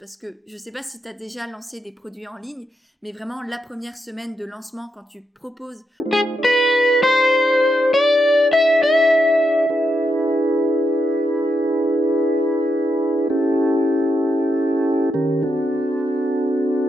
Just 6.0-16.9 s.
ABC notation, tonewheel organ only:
X:1
M:12/8
L:1/8
Q:3/8=66
K:Edor
V:1 name="Tonewheel organ"
[A,^D=F=c] [=DE^Gd]8- [DEGd]3 | [DE^GB]12 | [CEGA]6 [^D,CG_B] [=C=DFA]4- [CDFA] |]